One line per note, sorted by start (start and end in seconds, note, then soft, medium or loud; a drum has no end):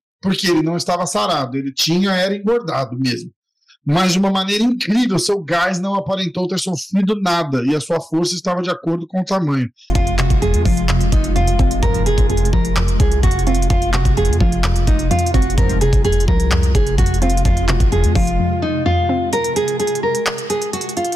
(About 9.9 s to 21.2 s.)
9.90 19.29 C3 medium
9.90 15.54 G#3 medium
9.90 10.89 C4 medium
9.90 15.54 F4 medium
9.95 10.29 F1 loud
9.95 10.41 F2 medium
9.95 10.15 F4 loud
9.95 kick loud
9.95 closed hi-hat medium
10.07 closed hi-hat medium
10.19 11.36 C3 medium
10.19 10.38 F#4 medium
10.19 clap medium
10.19 closed hi-hat medium
10.30 10.55 F1 loud
10.30 kick medium
10.30 closed hi-hat medium
10.42 10.88 F2 medium
10.42 10.61 G#4 medium
10.42 closed hi-hat medium
10.54 10.65 F2 loud
10.54 closed hi-hat medium
10.65 11.10 F1 loud
10.65 11.83 F3 loud
10.65 11.09 F4 medium
10.65 kick loud
10.65 open hi-hat medium
10.77 closed hi-hat medium
10.89 11.35 F2 medium
10.89 clap loud
10.89 closed hi-hat medium
11.01 closed hi-hat medium
11.12 11.57 F1 loud
11.12 11.32 D#4 medium
11.12 kick medium
11.12 closed hi-hat medium
11.24 closed hi-hat medium
11.36 11.81 F2 medium
11.36 11.80 F4 loud
11.36 closed hi-hat soft
11.47 closed hi-hat medium
11.59 11.82 F1 loud
11.59 11.83 C4 medium
11.59 kick medium
11.59 closed hi-hat soft
11.71 closed hi-hat medium
11.82 12.16 F1 loud
11.82 12.03 C2 loud
11.82 12.28 F2 loud
11.82 12.03 G#2 loud
11.82 12.03 F3 loud
11.82 12.02 A#4 loud
11.82 kick loud
11.82 closed hi-hat medium
11.94 closed hi-hat medium
12.06 13.23 C3 medium
12.06 12.26 G#4 medium
12.06 closed hi-hat medium
12.18 12.52 F1 loud
12.18 kick medium
12.18 closed hi-hat medium
12.29 12.75 F2 medium
12.29 12.49 G#4 medium
12.29 closed hi-hat medium
12.37 closed hi-hat medium
12.45 closed hi-hat medium
12.53 12.98 F1 loud
12.53 13.70 F3 loud
12.53 12.97 A#4 medium
12.53 kick loud
12.65 closed hi-hat medium
12.76 13.22 F2 medium
12.76 clap loud
12.76 closed hi-hat medium
12.88 closed hi-hat medium
13.00 13.22 C2 loud
13.00 13.19 G#4 medium
13.00 kick medium
13.00 closed hi-hat medium
13.12 closed hi-hat medium
13.23 13.68 F1 loud
13.23 13.69 F2 medium
13.23 13.43 F#4 medium
13.23 kick medium
13.23 closed hi-hat medium
13.31 closed hi-hat medium
13.39 closed hi-hat medium
13.47 14.64 C4 medium
13.47 13.66 F4 medium
13.47 closed hi-hat medium
13.55 closed hi-hat medium
13.62 closed hi-hat medium
13.70 14.04 F1 loud
13.70 14.16 F2 medium
13.70 13.90 F4 loud
13.70 kick loud
13.70 closed hi-hat medium
13.82 closed hi-hat medium
13.94 15.11 C3 medium
13.94 14.13 F#4 medium
13.94 clap medium
13.94 closed hi-hat medium
14.05 14.30 F1 loud
14.05 kick medium
14.05 closed hi-hat medium
14.17 14.63 F2 medium
14.17 14.37 G#4 medium
14.17 closed hi-hat medium
14.25 14.40 F2 loud
14.25 closed hi-hat medium
14.33 closed hi-hat medium
14.40 14.86 F1 loud
14.40 15.58 F3 loud
14.40 14.85 F4 medium
14.40 kick loud
14.52 closed hi-hat medium
14.64 15.10 F2 medium
14.64 clap loud
14.64 closed hi-hat medium
14.76 closed hi-hat medium
14.87 15.10 F1 loud
14.87 15.07 D#4 medium
14.87 kick medium
14.87 closed hi-hat medium
14.99 closed hi-hat medium
15.11 15.56 F2 loud
15.11 15.30 F4 medium
15.11 closed hi-hat medium
15.19 closed hi-hat medium
15.26 closed hi-hat medium
15.34 15.57 F1 loud
15.34 15.57 C4 medium
15.34 15.54 F#4 medium
15.34 kick medium
15.34 closed hi-hat medium
15.42 closed hi-hat medium
15.50 closed hi-hat medium
15.58 15.91 F1 loud
15.58 15.78 C2 medium
15.58 16.03 F2 medium
15.58 15.78 G#2 loud
15.58 15.78 F3 loud
15.58 19.29 G#3 medium
15.58 19.29 F4 medium
15.58 15.77 A#4 loud
15.58 kick loud
15.58 closed hi-hat medium
15.69 closed hi-hat medium
15.81 16.98 C3 medium
15.81 16.01 G#4 medium
15.81 closed hi-hat medium
15.93 16.27 F1 loud
15.93 kick medium
15.93 closed hi-hat medium
16.04 16.50 F2 medium
16.04 16.24 G#4 medium
16.04 closed hi-hat medium
16.12 closed hi-hat medium
16.20 closed hi-hat medium
16.28 16.73 C2 loud
16.28 17.45 F3 loud
16.28 16.72 A#4 medium
16.28 kick loud
16.40 closed hi-hat medium
16.51 16.97 F2 medium
16.51 clap loud
16.51 closed hi-hat medium
16.63 closed hi-hat medium
16.75 16.97 F1 loud
16.75 16.94 G#4 medium
16.75 kick medium
16.75 closed hi-hat medium
16.87 closed hi-hat medium
16.98 17.43 F1 loud
16.98 17.44 F2 medium
16.98 17.18 F#4 medium
16.98 kick medium
16.98 closed hi-hat medium
17.06 closed hi-hat medium
17.14 closed hi-hat medium
17.22 18.39 C4 medium
17.22 17.41 F4 medium
17.22 closed hi-hat medium
17.30 closed hi-hat medium
17.37 closed hi-hat medium
17.45 17.79 F1 loud
17.45 17.91 F2 loud
17.45 17.65 F4 loud
17.45 kick loud
17.45 closed hi-hat medium
17.57 closed hi-hat medium
17.69 18.86 C3 medium
17.69 17.88 F#4 medium
17.69 clap medium
17.69 closed hi-hat medium
17.80 18.05 F1 loud
17.80 kick medium
17.80 closed hi-hat medium
17.92 18.38 F2 medium
17.92 18.11 G#4 medium
17.92 closed hi-hat medium
18.04 18.15 F2 loud
18.04 closed hi-hat medium
18.15 18.38 F1 loud
18.15 19.33 F3 loud
18.15 18.60 F4 medium
18.15 kick loud
18.15 open hi-hat medium
18.27 closed hi-hat medium
18.39 18.85 F2 medium
18.62 18.82 D#4 medium
18.86 19.33 F2 medium
18.86 19.30 F4 loud
19.09 19.33 C4 medium
19.33 19.52 A#4 loud
19.33 closed hi-hat medium
19.44 closed hi-hat medium
19.56 19.76 G#4 medium
19.56 closed hi-hat medium
19.68 closed hi-hat medium
19.80 19.99 G#4 medium
19.80 closed hi-hat medium
19.87 closed hi-hat medium
19.95 closed hi-hat medium
20.03 20.47 A#4 medium
20.15 closed hi-hat medium
20.26 clap loud
20.26 closed hi-hat medium
20.38 closed hi-hat medium
20.50 20.69 G#4 medium
20.50 closed hi-hat medium
20.62 closed hi-hat medium
20.73 20.93 F#4 medium
20.73 closed hi-hat medium
20.81 closed hi-hat medium
20.89 closed hi-hat medium
20.97 21.16 F4 medium
20.97 closed hi-hat medium
21.05 closed hi-hat medium
21.12 closed hi-hat medium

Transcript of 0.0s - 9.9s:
porque ele não estava sarado, ele tinha, era engordado mesmo. Mas de uma maneira incrível, seu gás não aparentou ter sofrido nada e a sua força estava de acordo com o tamanho.